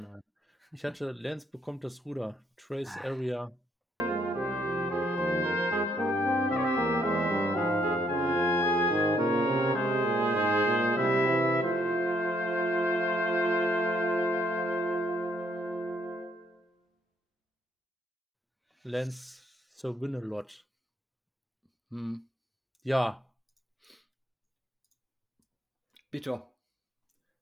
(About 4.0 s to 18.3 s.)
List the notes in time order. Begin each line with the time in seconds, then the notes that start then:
Already playing: F2 F4 C5
4.09 G#3
4.35 C2 G3 G4 C5
4.64 F3
4.90 F2 F3 G#4 C5
5.18 D#2 C5
5.44 F2 A#4
5.71 F2 G#3 G#4
5.98 G2 A#3 G4 G5
6.25 C4
6.50 C2 C4 E5
6.57 C#5
6.64 E5
6.77 E2 A#3
7.03 E2 G#3 C5 E5
7.30 G2 G3
7.55 G#2 F3 G#4 F5
7.83 F2 G#4
8.09 F2 C#3 F4 G#5
8.35 F3
8.63 F3 G#4
8.90 G#2 D#3
9.18 A#2 C#3 A#4 C#5
9.46 C3
9.75 C3 G#3 G#4 C5
10.04 A#2
10.34 G#2 C5
10.65 A#2
10.97 C3 G3 E4 E5
11.30 E3
11.63 F3 A3 F4 C5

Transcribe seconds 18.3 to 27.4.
Lance so win a lot. Hm. Ja, Bitter.